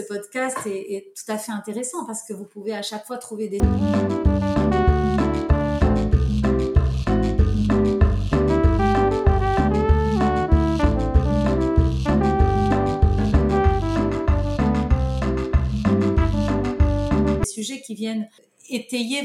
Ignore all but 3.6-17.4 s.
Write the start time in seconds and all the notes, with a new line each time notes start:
Already playing: B3
3.62 G2, bombo low, cowbell, long guiro
3.79 D4, high conga
3.93 B3 D4 G4, bombo rim, high conga, short guiro
4.09 E4, short guiro
4.25 G2 D4, bombo low, cowbell, long guiro
4.42 D4
4.56 D2 B3 D4 G4, bombo rim, high conga, low timbale, short guiro
4.72 F#4, short guiro
4.87 D2, bombo low, cowbell, long guiro
5.03 high conga
5.18 A3 D4 E4 F#4, bombo rim, high conga, short guiro
5.34 short guiro
5.49 D2 D4, bombo low, bombo rim, cowbell, high conga, long guiro
5.80 A1 A3 C4 D4 F#4, bombo low, bombo rim, high conga, low conga, low timbale, short guiro
5.96 short guiro
6.11 C2, bombo low, cowbell, high conga, long guiro
6.28 high conga
6.43 C4 E4 G4, bombo rim, high conga, short guiro
6.59 short guiro
6.75 C2, bombo low, bombo rim, cowbell, high conga, long guiro
7.06 A1 C4 E4 F#4, bombo rim, high conga, short guiro
7.23 short guiro
7.38 G1, bombo low, cowbell, long guiro
7.54 high conga
7.69 B3 D4 G4, bombo rim, high conga, short guiro
7.85 short guiro
8.01 G1, bombo low, bombo rim, cowbell, long guiro
8.32 D2 B3 D4 G4, bombo rim, low conga, short guiro
8.48 E4, low conga, short guiro
8.63 G1, bombo low, cowbell, high conga, long guiro
8.79 G4, high conga
8.95 B3 D4 G4, bombo rim, high conga, short guiro
9.11 A4, short guiro
9.25 G1 G4, bombo low, bombo rim, cowbell, high conga, long guiro
9.41 G4
9.57 D2 B3 D4 G4, bombo rim, high conga, short guiro
9.71 A4, short guiro
9.89 D2, bombo low, cowbell, long guiro
10.06 high conga
10.17 F#4, short guiro
10.21 A3 D4 F#4, bombo rim, high conga
10.36 low conga, short guiro
10.48 D2 E4, bombo low, long guiro
10.52 cowbell
10.80 A1 A3 D4, bombo low, high conga, low conga, short guiro
10.84 E4, bombo rim
10.95 C4
10.99 short guiro
11.14 C2, bombo low, cowbell, high conga, long guiro
11.25 D4
11.30 high conga
11.44 C4 E4 G4, bombo rim, high conga, short guiro
11.57 E4, short guiro
11.76 C2, bombo low, cowbell, high conga, long guiro
12.05 D2 C4 D4 E4 F#4, bombo rim, high conga, short guiro
12.21 G4, short guiro
12.39 G1, bombo low, cowbell, high conga, long guiro
12.55 high conga
12.70 B3 D4 G4, bombo rim, high conga, short guiro
12.86 low conga, short guiro
13.02 G1, bombo low, cowbell, high conga, long guiro
13.18 high conga, high timbale
13.33 D2 B3 D4 G4, bombo low, bombo rim, high conga, low conga, high timbale, short guiro
13.49 G4, low timbale, short guiro
13.64 G1, bombo low, high conga, high timbale, long guiro
13.82 E4
13.96 B3 D4 G4, bombo rim, high conga, high timbale, short guiro
14.12 E4, high timbale, short guiro
14.28 G1 D4, bombo low, bombo rim, high conga, high timbale, long guiro
14.44 D4
14.59 D2 B3 D4 A4, bombo rim, high conga, high timbale, short guiro
14.75 high timbale, short guiro
14.90 C2 C4, bombo low, high conga, high timbale, long guiro
15.22 C4 E4 G4, bombo rim, high conga, high timbale, short guiro
15.37 high timbale, short guiro
15.53 C2, bombo low, bombo rim, high conga, high timbale, long guiro
15.70 high conga
15.85 G2 C4 E4 G4, bombo rim, high conga, high timbale, short guiro
16.01 E4, high timbale, short guiro
16.17 G1 E4, bombo low, high conga, high timbale, long guiro
16.33 D4, high conga
16.47 B3 D4 G4, bombo rim, high conga, high timbale, short guiro
16.63 B3, high timbale, short guiro
16.79 G1 D4, bombo low, high conga, high timbale, long guiro
17.11 D2 B3 D4 G4, bombo rim, high conga, high timbale, short guiro
17.25 D4, high timbale, short guiro
17.40 E4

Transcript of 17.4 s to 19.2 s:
sujets qui viennent étayer